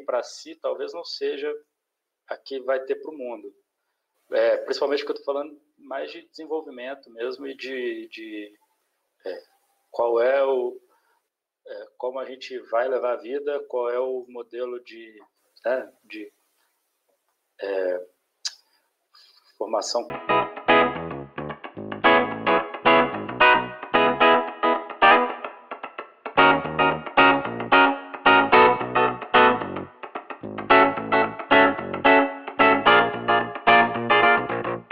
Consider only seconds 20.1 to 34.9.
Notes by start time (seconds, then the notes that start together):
20.14 muted clean electric guitar stroke
20.29 B1 B3 E4 G#4 D#5
20.42 muted clean electric guitar stroke
20.57 muted clean electric guitar stroke
20.68 C#2 B3 E4 G#4 D#5
20.84 muted clean electric guitar stroke
20.95 E2, muted clean electric guitar stroke
21.11 C#2, muted clean electric guitar stroke
21.38 D2, muted clean electric guitar stroke
21.50 muted clean electric guitar stroke
21.64 muted clean electric guitar stroke
21.77 G#1
21.92 muted clean electric guitar stroke
22.03 A1 B3 E4 G#4 C#5
22.20 muted clean electric guitar stroke
22.31 muted clean electric guitar stroke
22.46 B1 B3 E4 G#4 C#5
22.59 muted clean electric guitar stroke
22.74 muted clean electric guitar stroke
22.85 C#2 B3 E4 G#4 C#5
23.02 muted clean electric guitar stroke
23.12 G#1, muted clean electric guitar stroke
23.28 B1, muted clean electric guitar stroke
23.40 D#4 F#4 B4 D#5
23.55 B1, muted clean electric guitar stroke
23.83 muted clean electric guitar stroke
23.94 C#2 B3 E4 G#4 D#5
24.09 muted clean electric guitar stroke
24.20 B3 E4 G#4 D#5
24.36 muted clean electric guitar stroke
24.48 muted clean electric guitar stroke
24.63 B3 E4 G#4 D#5
24.75 muted clean electric guitar stroke
24.90 muted clean electric guitar stroke
25.02 B3 E4 G#4 D#5
25.18 muted clean electric guitar stroke
25.29 muted clean electric guitar stroke
25.45 muted clean electric guitar stroke
25.71 muted clean electric guitar stroke
25.84 muted clean electric guitar stroke
25.99 muted clean electric guitar stroke
26.26 muted clean electric guitar stroke
26.37 D#2 C#4 F#4 A#4 D#5
26.53 muted clean electric guitar stroke
26.64 D#2, muted clean electric guitar stroke
26.79 C#4 F#4 A#4 D#5
26.91 muted clean electric guitar stroke
27.06 muted clean electric guitar stroke
27.17 C#2 C#4 F#4 A#4 D#5
27.33 muted clean electric guitar stroke
27.45 A#1, muted clean electric guitar stroke
27.60 muted clean electric guitar stroke
27.72 C#4 F#4 A#4 D#5
27.87 muted clean electric guitar stroke
28.14 muted clean electric guitar stroke
28.26 A1 C#4 F#4 A#4 D#5
28.41 muted clean electric guitar stroke
28.52 B1 B3 F#4 A4 D#5
28.68 muted clean electric guitar stroke
28.80 B1, muted clean electric guitar stroke
28.95 B3 F#4 A4 D#5
29.08 muted clean electric guitar stroke
29.22 muted clean electric guitar stroke
29.34 A1 B3 F#4 A4 D#5
29.50 muted clean electric guitar stroke
29.61 F#1, muted clean electric guitar stroke
29.76 muted clean electric guitar stroke
30.03 muted clean electric guitar stroke
30.15 muted clean electric guitar stroke
30.30 muted clean electric guitar stroke
30.43 G#1
30.58 muted clean electric guitar stroke
30.70 A1 C#4 F#4 A4 E5
30.85 muted clean electric guitar stroke
30.97 A1, muted clean electric guitar stroke
31.12 C#4 F#4 A4 E5
31.23 muted clean electric guitar stroke
31.39 muted clean electric guitar stroke
31.51 G#1 C#4 F#4 A4 E5
31.67 muted clean electric guitar stroke
31.78 F#1, muted clean electric guitar stroke
31.94 muted clean electric guitar stroke
32.05 C#4 F#4 A4 E5
32.21 muted clean electric guitar stroke
32.48 muted clean electric guitar stroke
32.59 G#1 C#4 F#4 A4 E5
32.74 muted clean electric guitar stroke
32.86 A#1 A#3 F4 G#4 D5
33.01 muted clean electric guitar stroke
33.13 A#1, muted clean electric guitar stroke
33.28 A#3 F4 G#4 D5
33.40 muted clean electric guitar stroke
33.55 muted clean electric guitar stroke
33.67 A#1 A#3 F4 G#4 D5
33.83 muted clean electric guitar stroke
33.95 A#2, muted clean electric guitar stroke
34.10 A#1 A#3 F4 G#4 D5
34.22 A#3 F4 G#4 D5
34.37 B1, muted clean electric guitar stroke
34.49 A#1, muted clean electric guitar stroke
34.64 A#1, muted clean electric guitar stroke